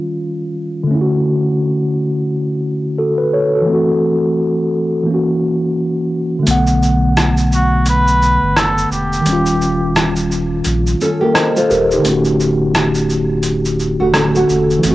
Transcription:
Already playing: tine electric piano D#3 G3 C#4 F4
0.83 tine electric piano D3 A3
0.91 tine electric piano C#4 E4
1.01 tine electric piano F#4
2.98 tine electric piano F#4 A4
3.18 tine electric piano B4
3.33 tine electric piano A4 C#5
3.55 tine electric piano F#4 A4
3.62 tine electric piano E3 A3
3.69 tine electric piano C4
3.73 tine electric piano F#4
5.03 tine electric piano E3 A#3
5.11 tine electric piano C#4 F#4
6.39 tine electric piano D3 A3
6.47 sub bass B1, tine electric piano B3, closed hi-hat, shaker
6.51 tine electric piano F#5
6.67 shaker
6.83 shaker
7.17 cross-stick, closed hi-hat, shaker
7.37 shaker
7.52 muted trumpet F#4, shaker
7.86 muted trumpet B4, closed hi-hat, shaker
8.07 shaker
8.22 shaker
8.43 sub bass G1
8.56 sub bass F#1, muted trumpet A4, cross-stick, closed hi-hat, shaker
8.78 shaker
8.91 sub bass E1, muted trumpet G4, shaker
9.13 shaker
9.21 tine electric piano D#3
9.25 sub bass D#1, tine electric piano G3 C#4, closed hi-hat, shaker
9.33 tine electric piano F4
9.46 shaker
9.62 shaker
9.96 cross-stick, closed hi-hat, shaker
10.16 shaker
10.32 shaker
10.65 sub bass A#1, closed hi-hat, shaker
10.87 shaker
11.01 nylon-string guitar C#4 A4, shaker
11.21 nylon-string guitar A#3 G4
11.34 tine electric piano C5 D#5, cross-stick, closed hi-hat, shaker
11.56 nylon-string guitar A3 F4, tine electric piano A4 C5, shaker
11.70 sub bass D#1, tine electric piano G4 A#4, shaker
11.91 tine electric piano D#4 G4, shaker
11.99 tine electric piano D3
12.03 sub bass D1, tine electric piano A3 C#4, closed hi-hat, shaker
12.10 tine electric piano F#4
12.25 shaker
12.40 shaker
12.75 cross-stick, closed hi-hat, shaker
12.95 shaker
13.10 shaker
13.43 closed hi-hat, shaker
13.65 shaker
13.80 shaker
14.00 sub bass E1, nylon-string guitar A3 F#4
14.13 sub bass D1, tine electric piano D3 A3 C#4, nylon-string guitar C#4 A4, cross-stick, closed hi-hat, shaker
14.19 tine electric piano F#4
14.35 nylon-string guitar A3 F#4, shaker
14.49 sub bass E1, shaker
14.70 shaker
14.79 tine electric piano E3 A3
14.83 sub bass F#1, tine electric piano C4, closed hi-hat, shaker
14.91 tine electric piano F#4

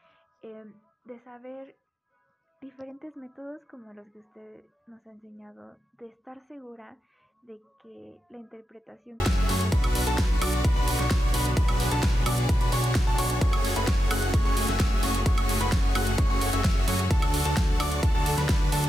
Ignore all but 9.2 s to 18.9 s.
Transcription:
Already playing: string section C#3 F#3 A3 G#4
9.26 analog synth bass F#2, supersaw synth A3 C#4 F#4 G#4 E5, grand piano E6, kick, snare, closed hi-hat
9.49 analog synth bass F#2, supersaw synth A3 C#4 F#4 G#4 C#5, grand piano C#6, open hi-hat
9.61 closed hi-hat
9.72 analog synth bass B1, string section D3 F#3 B3 F#4, supersaw synth D4 F#4 B4, grand piano B5, kick, closed hi-hat
9.84 closed hi-hat, high woodblock
9.95 open hi-hat
10.07 analog synth bass B1, supersaw synth D4 F#4 A4, grand piano A5, closed hi-hat
10.18 supersaw synth D4 F#4 B4, kick, snare, closed hi-hat
10.41 analog synth bass B1, supersaw synth D4 F#4 D5, grand piano D6, open hi-hat, high woodblock
10.53 closed hi-hat
10.64 supersaw synth D4 F#4 B4, grand piano B5, kick, closed hi-hat
10.76 analog synth bass B1, supersaw synth D4 F#4 B4, grand piano B5
10.88 open hi-hat
10.99 analog synth bass B1, supersaw synth D4 F#4 C#5, grand piano C#6, snare, closed hi-hat
11.11 supersaw synth D4 F#4 C#5, grand piano C#6, kick, snare, closed hi-hat
11.34 analog synth bass B1, supersaw synth D4 F#4 B4, grand piano B5, open hi-hat
11.45 closed hi-hat
11.57 supersaw synth D4 F#4 B4, string section G#4, grand piano B5, kick, closed hi-hat
11.68 closed hi-hat, high woodblock
11.80 open hi-hat
11.91 analog synth bass B1, supersaw synth D4 F#4 A4, grand piano A5, closed hi-hat
12.03 supersaw synth D4 F#4 B4, kick, snare, closed hi-hat
12.26 analog synth bass B1, supersaw synth D4 F#4 D5, grand piano D6, open hi-hat, high woodblock
12.38 closed hi-hat
12.49 supersaw synth D4 F#4 B4, grand piano B5, kick, closed hi-hat
12.61 analog synth bass B1, supersaw synth D4 F#4 B4, grand piano B5, closed hi-hat
12.72 analog synth bass B1, supersaw synth D4 F#4 C#5, grand piano C#6, open hi-hat
12.84 closed hi-hat
12.95 kick, snare, closed hi-hat
13.07 analog synth bass B1, supersaw synth D4 F#4 A4, grand piano A5
13.18 analog synth bass B1, supersaw synth D4 F#4 C#5, grand piano C#6, open hi-hat
13.30 closed hi-hat
13.41 analog synth bass F#1, string section C#3 A3 F#4 G#4, supersaw synth A3 C#4 F#4 G#4 C#5, grand piano C#6, kick, closed hi-hat
13.53 closed hi-hat, high woodblock
13.65 open hi-hat
13.76 analog synth bass F#1, supersaw synth A3 C#4 F#4 G#4 B4, grand piano B5, closed hi-hat
13.87 supersaw synth A3 C#4 F#4 G#4 C#5, grand piano C#6, kick, snare, closed hi-hat
14.11 analog synth bass F#1, supersaw synth A3 C#4 F#4 G#4 F#5, grand piano F#6, open hi-hat, high woodblock
14.22 closed hi-hat
14.34 supersaw synth A3 C#4 F#4 G#4 C#5, grand piano C#6, kick, closed hi-hat
14.45 analog synth bass F#1, supersaw synth A3 C#4 F#4 G#4 C#5, grand piano C#6
14.57 open hi-hat
14.68 analog synth bass F#1, supersaw synth A3 C#4 F#4 G#4 E5, grand piano E6, snare, closed hi-hat
14.80 supersaw synth A3 C#4 F#4 G#4 E5, kick, snare, closed hi-hat
15.03 analog synth bass F#1, supersaw synth A3 C#4 F#4 G#4 C#5, grand piano C#6, open hi-hat
15.14 closed hi-hat
15.26 supersaw synth A3 C#4 F#4 G#4 C#5, grand piano C#6, kick, closed hi-hat
15.38 closed hi-hat, high woodblock
15.49 open hi-hat
15.60 analog synth bass F#1, supersaw synth A3 C#4 F#4 G#4 B4, grand piano B5, closed hi-hat
15.72 analog synth bass F#1, supersaw synth A3 C#4 F#4 G#4 C#5, kick, snare, closed hi-hat
15.95 analog synth bass F#1, supersaw synth A3 C#4 F#4 G#4 F#5, grand piano F#6, open hi-hat, high woodblock
16.07 closed hi-hat
16.18 supersaw synth A3 C#4 F#4 G#4 C#5, grand piano C#6, kick, closed hi-hat
16.30 analog synth bass F#1, supersaw synth A3 C#4 F#4 G#4 C#5, grand piano C#6
16.41 open hi-hat
16.53 analog synth bass F#1, supersaw synth A3 C#4 F#4 G#4 E5, grand piano E6, closed hi-hat
16.64 supersaw synth A3 C#4 F#4 G#4 E5, kick, snare, closed hi-hat
16.87 analog synth bass F#2, supersaw synth A3 C#4 F#4 G#4 C#5, grand piano C#6, open hi-hat
16.99 closed hi-hat
17.11 analog synth bass D2, string section D3 F#3 A3, supersaw synth D4 F#4 A4, grand piano A5, kick, closed hi-hat
17.22 closed hi-hat, high woodblock
17.34 open hi-hat
17.45 analog synth bass D2, supersaw synth D4 F#4 A4, grand piano A5, closed hi-hat
17.57 supersaw synth D4 F#4 A4, kick, snare, closed hi-hat
17.80 analog synth bass D2, supersaw synth D4 F#4 D5, grand piano D6, open hi-hat, high woodblock
17.92 closed hi-hat
18.03 supersaw synth D4 F#4 A4, grand piano A5, kick, closed hi-hat
18.15 analog synth bass D2, supersaw synth D4 F#4 A4, grand piano A5
18.26 open hi-hat
18.37 analog synth bass D2, supersaw synth D4 F#4 B4, grand piano B5, snare, closed hi-hat
18.49 supersaw synth D4 F#4 B4, grand piano B5, kick, snare, closed hi-hat
18.72 analog synth bass D2, supersaw synth D4 F#4 A4, grand piano A5, open hi-hat
18.84 closed hi-hat

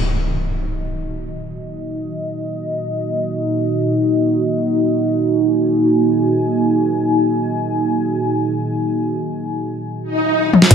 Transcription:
Already playing: analog synth pad A#3 D#4 F#4 D#5, impact
5.19 analog synth pad G#5
10.02 swell
10.53 high tom
10.62 snare
10.71 wobble bass D#1, kick, closed hi-hat, sub drop

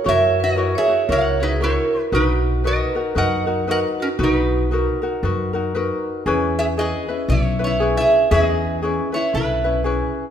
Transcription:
0.04 upright bass F#2, ukulele E4 F#4 A#4 C#5, vibraphone C#5
0.09 resonator guitar played with a steel bar A#4 E5
0.40 resonator guitar played with a steel bar F#4 D#5, vibraphone B4
0.56 ukulele E4 F#4 A#4 C#5
0.75 resonator guitar played with a steel bar G#4 E5, vibraphone C#5
0.88 ukulele E4 F#4 C#5
1.09 upright bass C#2, ukulele E4 F#4 A#4 C#5, resonator guitar played with a steel bar A#4 F#5, vibraphone C#5
1.40 resonator guitar played with a steel bar D#4 B4, ukulele E4 F#4 C#5, vibraphone G#4
1.61 ukulele E4 F#4 A#4 C#5, resonator guitar played with a steel bar E4 C#5, vibraphone A#4
2.12 upright bass B1, ukulele D#4 F#4 B4, resonator guitar played with a steel bar D#4 B4, vibraphone F#4
2.64 ukulele D#4 F#4 A#4 B4, resonator guitar played with a steel bar F#4 D#5, vibraphone B4
2.95 ukulele D#4 F#4 A#4
3.15 upright bass F#2, ukulele D#4 F#4 A#4 B4, resonator guitar played with a steel bar A#4 F#5, vibraphone D#5
3.46 ukulele D#4 F#4 A#4
3.67 ukulele D#4 F#4 A#4 B4, resonator guitar played with a steel bar A#4 F#5, vibraphone D#5
4.00 resonator guitar played with a steel bar C#4 A#4, vibraphone F#4
4.19 upright bass B1, ukulele D#4 F#4 B4, vibraphone F#4
4.23 resonator guitar played with a steel bar D#4 B4
4.71 ukulele D#4 F#4 A#4 B4
5.02 ukulele D#4 F#4 A#4
5.23 upright bass F#2, ukulele D#4 F#4 A#4 B4
5.53 ukulele D#4 F#4 A#4
5.75 ukulele D#4 F#4 A#4 B4
6.26 upright bass E2, ukulele C#4 E4 G#4 B4
6.59 resonator guitar played with a steel bar G#4 E5
6.77 ukulele C#4 E4 G#4 B4, resonator guitar played with a steel bar G#4 D#5
7.08 ukulele C#4 E4 B4
7.28 upright bass B1, resonator guitar played with a steel bar E4 C#5
7.59 ukulele C#4 E4 B4
7.64 resonator guitar played with a steel bar E4 C#5
7.80 ukulele C#4 E4 G#4 B4
7.97 resonator guitar played with a steel bar G#4 E5
8.31 upright bass E2, ukulele C#4 E4 G#4 B4, resonator guitar played with a steel bar G#4 E5
8.42 resonator guitar played with a steel bar D#5
8.82 ukulele C#4 E4 G#4 B4
9.12 ukulele C#4 E4 B4, resonator guitar played with a steel bar E4 C#5
9.34 upright bass B1, resonator guitar played with a steel bar E4 B4
9.64 ukulele C#4 E4 B4
9.84 ukulele C#4 E4 G#4 B4

